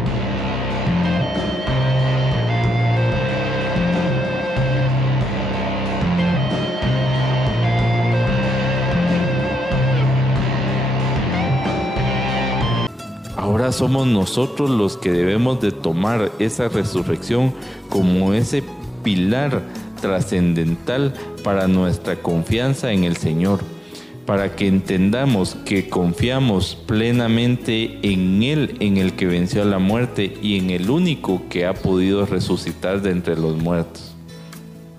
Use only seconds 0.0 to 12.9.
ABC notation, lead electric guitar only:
X:1
M:4/4
L:1/16
Q:1/4=93
K:Cm
V:1 name="Lead electric guitar"
z6 c e6 e2 f- | f2 c12 z2 | z6 c e6 e2 f- | f2 c12 z2 |
z6 g2 g6 c'2 |]